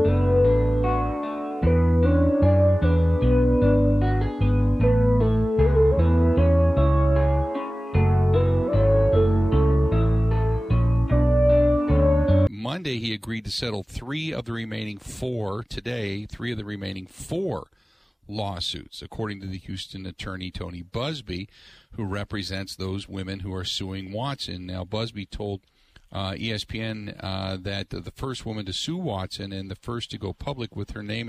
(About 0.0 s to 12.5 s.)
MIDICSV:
0, 0, Header, 1, 4, 480
1, 0, Start_track
1, 0, Key_signature, 3, "major"
1, 0, Tempo, 788436
1, 997, Time_signature, 4, 2, 24, 8
1, 7593, End_track
2, 0, Start_track
2, 0, Title_t, "Soft synth lead"
2, 0, Program_c, 0, 80
2, 47, Note_on_c, 0, 71, 110
2, 762, Note_off_c, 0, 71, 0
2, 1013, Note_on_c, 0, 71, 104
2, 1248, Note_on_c, 0, 73, 94
2, 1257, Note_off_c, 0, 71, 0
2, 1488, Note_on_c, 0, 74, 94
2, 1497, Note_off_c, 0, 73, 0
2, 1726, Note_on_c, 0, 71, 105
2, 1735, Note_off_c, 0, 74, 0
2, 2683, Note_off_c, 0, 71, 0
2, 2941, Note_on_c, 0, 71, 93
2, 3168, Note_on_c, 0, 69, 85
2, 3177, Note_off_c, 0, 71, 0
2, 3404, Note_off_c, 0, 69, 0
2, 3408, Note_on_c, 0, 69, 78
2, 3440, Note_on_c, 0, 71, 69
2, 3449, Note_off_c, 0, 69, 0
2, 3499, Note_on_c, 0, 69, 84
2, 3508, Note_off_c, 0, 71, 0
2, 3597, Note_on_c, 0, 73, 65
2, 3606, Note_off_c, 0, 69, 0
2, 3644, Note_on_c, 0, 71, 100
2, 3653, Note_off_c, 0, 73, 0
2, 3882, Note_on_c, 0, 73, 110
2, 3891, Note_off_c, 0, 71, 0
2, 4121, Note_off_c, 0, 73, 0
2, 4124, Note_on_c, 0, 73, 102
2, 4577, Note_off_c, 0, 73, 0
2, 4839, Note_on_c, 0, 69, 94
2, 5082, Note_on_c, 0, 71, 86
2, 5091, Note_off_c, 0, 69, 0
2, 5281, Note_on_c, 0, 74, 68
2, 5290, Note_off_c, 0, 71, 0
2, 5325, Note_on_c, 0, 73, 102
2, 5334, Note_off_c, 0, 74, 0
2, 5568, Note_on_c, 0, 69, 86
2, 5577, Note_off_c, 0, 73, 0
2, 6524, Note_off_c, 0, 69, 0
2, 6765, Note_on_c, 0, 74, 118
2, 7243, Note_on_c, 0, 73, 108
2, 7252, Note_off_c, 0, 74, 0
2, 7593, Note_off_c, 0, 73, 0
2, 7593, End_track
3, 0, Start_track
3, 0, Title_t, "Clean electric guitar"
3, 0, Program_c, 1, 27
3, 0, Note_on_c, 1, 47, 80
3, 0, Note_on_c, 1, 62, 51
3, 0, Note_on_c, 1, 66, 62
3, 30, Note_on_c, 1, 57, 65
3, 270, Note_off_c, 1, 62, 0
3, 272, Note_on_c, 1, 62, 57
3, 504, Note_off_c, 1, 66, 0
3, 511, Note_on_c, 1, 66, 60
3, 742, Note_off_c, 1, 57, 0
3, 749, Note_on_c, 1, 57, 49
3, 989, Note_off_c, 1, 47, 0
3, 991, Note_on_c, 1, 52, 73
3, 1042, Note_off_c, 1, 57, 0
3, 1042, Note_off_c, 1, 66, 0
3, 1234, Note_off_c, 1, 62, 0
3, 1234, Note_on_c, 1, 62, 57
3, 1476, Note_on_c, 1, 68, 57
3, 1710, Note_off_c, 1, 62, 0
3, 1718, Note_on_c, 1, 62, 54
3, 1961, Note_on_c, 1, 59, 60
3, 2195, Note_off_c, 1, 62, 0
3, 2203, Note_on_c, 1, 62, 58
3, 2442, Note_off_c, 1, 68, 0
3, 2445, Note_on_c, 1, 66, 63
3, 2564, Note_off_c, 1, 66, 0
3, 2564, Note_on_c, 1, 68, 57
3, 2680, Note_off_c, 1, 59, 0
3, 2687, Note_on_c, 1, 59, 51
3, 2926, Note_off_c, 1, 52, 0
3, 2928, Note_on_c, 1, 57, 72
3, 2969, Note_off_c, 1, 62, 0
3, 2970, Note_off_c, 1, 68, 0
3, 2971, Note_off_c, 1, 59, 0
3, 3168, Note_on_c, 1, 64, 55
3, 3402, Note_on_c, 1, 68, 66
3, 3643, Note_off_c, 1, 64, 0
3, 3646, Note_on_c, 1, 64, 58
3, 3881, Note_on_c, 1, 61, 64
3, 4118, Note_off_c, 1, 64, 0
3, 4120, Note_on_c, 1, 64, 53
3, 4353, Note_off_c, 1, 68, 0
3, 4361, Note_on_c, 1, 68, 63
3, 4595, Note_off_c, 1, 61, 0
3, 4598, Note_on_c, 1, 61, 55
3, 4835, Note_off_c, 1, 57, 0
3, 4837, Note_on_c, 1, 54, 76
3, 4888, Note_off_c, 1, 68, 0
3, 5074, Note_off_c, 1, 64, 0
3, 5077, Note_on_c, 1, 64, 51
3, 5316, Note_on_c, 1, 69, 62
3, 5551, Note_off_c, 1, 64, 0
3, 5558, Note_on_c, 1, 64, 57
3, 5794, Note_off_c, 1, 61, 0
3, 5797, Note_on_c, 1, 61, 63
3, 6033, Note_off_c, 1, 64, 0
3, 6040, Note_on_c, 1, 64, 59
3, 6276, Note_off_c, 1, 69, 0
3, 6279, Note_on_c, 1, 69, 65
3, 6510, Note_off_c, 1, 61, 0
3, 6518, Note_on_c, 1, 61, 56
3, 6755, Note_on_c, 1, 47, 74
3, 6807, Note_off_c, 1, 61, 0
3, 6808, Note_off_c, 1, 64, 0
3, 6968, Note_off_c, 1, 54, 0
3, 6997, Note_on_c, 1, 62, 53
3, 7231, Note_off_c, 1, 69, 0
3, 7234, Note_on_c, 1, 69, 68
3, 7474, Note_off_c, 1, 62, 0
3, 7476, Note_on_c, 1, 62, 59
3, 7593, Note_off_c, 1, 47, 0
3, 7593, Note_off_c, 1, 62, 0
3, 7593, Note_off_c, 1, 69, 0
3, 7593, End_track
4, 0, Start_track
4, 0, Title_t, "Fingered electric bass"
4, 0, Program_c, 2, 33
4, 32, Note_on_c, 2, 30, 81
4, 275, Note_off_c, 2, 30, 0
4, 275, Note_on_c, 2, 33, 83
4, 660, Note_off_c, 2, 33, 0
4, 993, Note_on_c, 2, 40, 109
4, 1379, Note_off_c, 2, 40, 0
4, 1472, Note_on_c, 2, 42, 84
4, 1667, Note_off_c, 2, 42, 0
4, 1715, Note_on_c, 2, 40, 88
4, 1909, Note_off_c, 2, 40, 0
4, 1959, Note_on_c, 2, 35, 81
4, 2151, Note_off_c, 2, 35, 0
4, 2202, Note_on_c, 2, 32, 81
4, 2585, Note_off_c, 2, 32, 0
4, 2681, Note_on_c, 2, 32, 80
4, 2872, Note_off_c, 2, 32, 0
4, 2919, Note_on_c, 2, 33, 89
4, 3303, Note_off_c, 2, 33, 0
4, 3399, Note_on_c, 2, 37, 82
4, 3591, Note_off_c, 2, 37, 0
4, 3636, Note_on_c, 2, 40, 79
4, 3830, Note_off_c, 2, 40, 0
4, 3878, Note_on_c, 2, 40, 92
4, 4070, Note_off_c, 2, 40, 0
4, 4120, Note_on_c, 2, 37, 91
4, 4504, Note_off_c, 2, 37, 0
4, 4838, Note_on_c, 2, 30, 95
4, 5222, Note_off_c, 2, 30, 0
4, 5319, Note_on_c, 2, 32, 73
4, 5511, Note_off_c, 2, 32, 0
4, 5556, Note_on_c, 2, 30, 85
4, 5749, Note_off_c, 2, 30, 0
4, 5799, Note_on_c, 2, 37, 91
4, 5991, Note_off_c, 2, 37, 0
4, 6036, Note_on_c, 2, 33, 94
4, 6422, Note_off_c, 2, 33, 0
4, 6517, Note_on_c, 2, 34, 87
4, 6710, Note_off_c, 2, 34, 0
4, 6762, Note_on_c, 2, 35, 89
4, 7145, Note_off_c, 2, 35, 0
4, 7242, Note_on_c, 2, 38, 79
4, 7433, Note_off_c, 2, 38, 0
4, 7479, Note_on_c, 2, 42, 87
4, 7593, Note_off_c, 2, 42, 0
4, 7593, End_track
0, 0, End_of_file